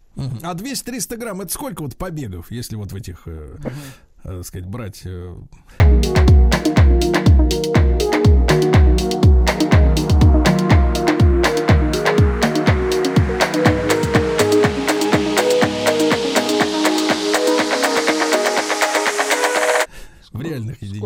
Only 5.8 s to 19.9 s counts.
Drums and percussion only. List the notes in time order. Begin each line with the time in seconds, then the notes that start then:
6.03 open hi-hat
6.16 kick, clap, closed hi-hat
6.28 kick, closed hi-hat
6.52 clap, open hi-hat
6.65 closed hi-hat
6.77 kick, clap, closed hi-hat
7.01 open hi-hat
7.14 clap, closed hi-hat
7.26 kick, closed hi-hat
7.51 open hi-hat
7.64 closed hi-hat
7.75 kick, clap, closed hi-hat
8.00 open hi-hat
8.13 clap, closed hi-hat
8.25 kick, closed hi-hat
8.49 clap, open hi-hat
8.62 closed hi-hat
8.74 kick, clap, closed hi-hat
8.98 open hi-hat
9.11 closed hi-hat
9.23 kick, closed hi-hat
9.48 clap, open hi-hat
9.60 closed hi-hat
9.72 kick, clap, closed hi-hat
9.97 open hi-hat
10.10 kick, closed hi-hat
10.21 kick, closed hi-hat
10.46 clap, open hi-hat
10.59 closed hi-hat
10.70 kick, clap, closed hi-hat
10.95 open hi-hat
11.08 clap, closed hi-hat
11.20 kick, closed hi-hat
11.44 clap, open hi-hat
11.57 closed hi-hat
11.69 kick, clap, closed hi-hat
11.93 open hi-hat
12.06 clap, closed hi-hat
12.18 kick, closed hi-hat
12.43 clap, open hi-hat
12.55 closed hi-hat
12.67 kick, clap, closed hi-hat
12.92 open hi-hat
13.05 closed hi-hat
13.16 kick, closed hi-hat
13.41 clap, open hi-hat
13.54 closed hi-hat
13.66 kick, clap, closed hi-hat, cabasa
13.90 clap, open hi-hat, cabasa
14.03 kick, closed hi-hat, cabasa
14.15 kick, clap, closed hi-hat, cabasa
14.39 clap, open hi-hat, cabasa
14.52 closed hi-hat, cabasa
14.64 kick, clap, closed hi-hat, cabasa
14.88 clap, open hi-hat, cabasa
15.01 closed hi-hat, cabasa
15.13 kick, clap, closed hi-hat, cabasa
15.38 clap, open hi-hat, cabasa
15.50 closed hi-hat, cabasa
15.62 kick, clap, closed hi-hat, cabasa
15.87 clap, open hi-hat, cabasa
16.00 closed hi-hat, cabasa
16.11 kick, clap, closed hi-hat, cabasa
16.36 clap, open hi-hat, cabasa
16.49 closed hi-hat, cabasa
16.61 kick, clap, closed hi-hat, cabasa
16.85 clap, open hi-hat, cabasa
16.98 closed hi-hat, cabasa
17.10 kick, clap, closed hi-hat, cabasa
17.34 clap, open hi-hat, cabasa
17.47 closed hi-hat, cabasa
17.59 kick, clap, closed hi-hat, cabasa
17.72 clap
17.84 clap, open hi-hat, cabasa
17.96 kick, clap, closed hi-hat, cabasa
18.08 kick, clap, closed hi-hat, cabasa
18.21 clap
18.33 clap, open hi-hat, cabasa
18.46 clap, closed hi-hat, cabasa
18.57 kick, clap, closed hi-hat, cabasa
18.70 clap
18.82 clap, open hi-hat, cabasa
18.95 clap, closed hi-hat, cabasa
19.06 kick, clap, closed hi-hat, cabasa
19.19 clap
19.31 clap, open hi-hat, cabasa
19.44 clap, closed hi-hat, cabasa
19.56 kick, clap, closed hi-hat, cabasa
19.62 clap
19.68 clap
19.74 clap
19.80 clap, open hi-hat, cabasa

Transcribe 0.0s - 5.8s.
А 200-300 грамм, это сколько вот побегов, если вот в этих, э, э, сказать, брать э,